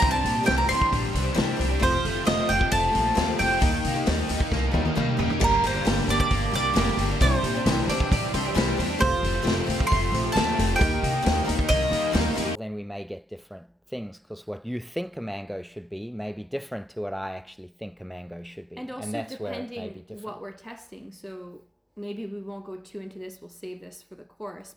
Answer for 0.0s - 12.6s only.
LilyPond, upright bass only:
\new Staff \with { instrumentName = "Upright bass" } { \clef bass \time 4/4 \key g \minor \tempo 4 = 134 c,8 bes,8 c,8 c,8 bes,,8 c,8 c,8 c,8 | f,,8 f,,8 f,,8 f,,8 f,,8 bes,,8 ees,8 f,,8 | ees,8 c8 ees,8 ees,8 c,8 ees,8 ees,8 fis,8 | g,,8 g,,8 g,,8 g,,8 g,,8 c,8 f,,8 g,,8 |
c,8 bes,8 c,8 c,8 bes,,8 c,8 c,8 e,8 | f,,8 f,,8 f,,8 f,,8 f,,8 bes,,8 ees,8 f,,8 | ees,8 c8 ees,8 ees,8 c,8 ees,8 ees,8 f,8 | }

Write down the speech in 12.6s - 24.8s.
then we may get different things because what you think a mango should be may be different to what I actually think a mango should be, and also that's where it may be depending what we're testing so maybe we won't go too into this we'll save this for the course